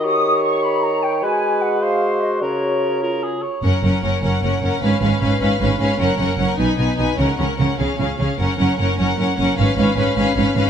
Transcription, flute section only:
X:1
M:6/8
L:1/8
Q:3/8=101
K:F#
V:1 name="Flute section"
d'2 c' b a =g | g2 f e2 d | c4- c z | z6 |
z6 | z6 | z6 | z6 |
z6 |]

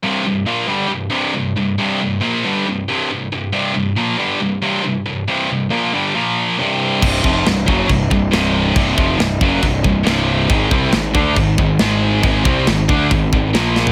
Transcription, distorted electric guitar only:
X:1
M:4/4
L:1/8
Q:1/4=138
K:Cm
V:1 name="Distorted electric guitar" clef=bass
[C,,G,,C,] [C,,G,,] [B,,F,B,] [G,,D,G,] [C,,G,,] [C,,G,,C,] [C,,G,,] [C,,G,,] | [C,,G,,C,] [C,,G,,] [B,,F,B,] [G,,D,G,] [C,,G,,] [C,,G,,C,] [C,,G,,] [C,,G,,] | [C,,G,,C,] [C,,G,,] [B,,F,B,] [G,,D,G,] [C,,G,,] [C,,G,,C,] [C,,G,,] [C,,G,,] | [C,,G,,C,] [C,,G,,] [B,,F,B,] [G,,D,G,] [B,,F,B,]2 [C,,G,,C,]2 |
[C,,G,,C,] [F,,C,F,] [C,,G,,] [^F,,_D,^F,] [C,,G,,] [C,,G,,] [C,,G,,C,]2 | [C,,G,,C,] [F,,C,F,] [C,,G,,] [^F,,_D,^F,] [C,,G,,] [C,,G,,] [C,,G,,C,]2 | [A,,E,A,] [C,G,C] [A,,E,] [D,=A,D] [_A,,E,] [A,,E,] [A,,E,_A,]2 | [A,,E,A,] [C,G,C] [A,,E,] [D,=A,D] [_A,,E,] [A,,E,] [B,,F,B,]2 |]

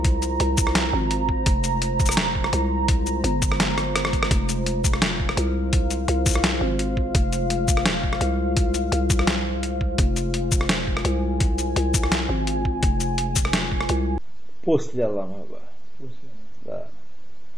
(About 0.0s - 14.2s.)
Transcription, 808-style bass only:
X:1
M:4/4
L:1/8
Q:1/4=169
K:Fm
V:1 name="808-style bass" clef=bass
C,,2 C,,3 A,,,3 | F,,,6 C,,2- | C,,2 G,,,6 | F,,,6 C,,2- |
C,,2 C,,3 A,,,3 | F,,,6 C,,2- | C,,2 C,,6 | F,,,6 C,,2- |
C,,2 C,,3 A,,,3 | F,,,6 C,,2 |]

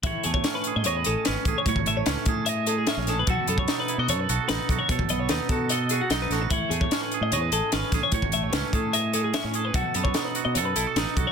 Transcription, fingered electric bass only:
X:1
M:4/4
L:1/16
Q:1/4=148
K:Alyd
V:1 name="Fingered electric bass" clef=bass
A,,, z E,,2 z3 A,, E,,2 A,,, z G,,, z A,,, z | A,, G,,, A,,,2 C,, z A,,6- A,, _B,,,3 | B,,, z F,,2 z3 B,, F,,2 B,,, z A,,, z B,,, z | B,, A,,, B,,,2 D,, z B,,6 B,,,2 A,,,2 |
A,,, z E,,2 z3 A,, E,,2 A,,, z G,,, z A,,, z | A,, G,,, A,,,2 C,, z A,,6- A,, A,,3 | B,,, z F,,2 z3 B,, F,,2 B,,, z A,,, z B,,, z |]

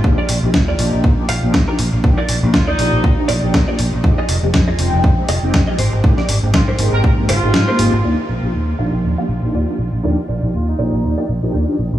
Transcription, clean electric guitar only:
X:1
M:4/4
L:1/16
Q:"Swing 16ths" 1/4=120
K:Cm
V:1 name="Clean electric guitar"
z [FGd] z3 [FGd]3 z2 [FGf] z2 [FGB] z2 | z [EFBd] z3 [EFBd]3 z2 [EFBd] z2 [EFBd] z2 | z [FAe] z3 [FAe]3 z2 [FAe] z2 [FAe] [GBc]2 | z [GBd] z3 [GBc]3 z2 [GBc] z2 [GBc] z2 |
[FGd] z [FGB]2 z2 [FGf] z2 [FGf] z2 [FGd]2 z2 | [EFBd] z [EFBd]2 z2 [EFBd] z2 [EFBd] z2 [EFBd]2 z2 |]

